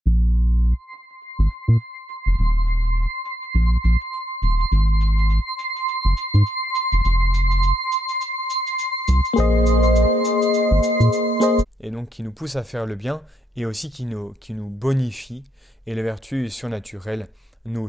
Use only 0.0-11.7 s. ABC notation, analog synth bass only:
X:1
M:4/4
L:1/16
Q:"Swing 16ths" 1/4=103
K:Fdor
V:1 name="Analog synth bass" clef=bass
B,,,4- B,,, z4 A,,, z B,, z3 F,,, | E,,,4- E,,, z3 B,,, z B,,, z3 E,,, z | A,,,4- A,,, z4 _G,,, z A,, z3 F,,, | F,,,4- F,,, z8 z C,, z |
B,,,4- B,,, z4 A,,, z B,, z3 F,,, |]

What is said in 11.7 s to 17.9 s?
et donc qui nous pousse à faire le bien et aussi qui nous, bonifie. Et les vertus surnaturelles nous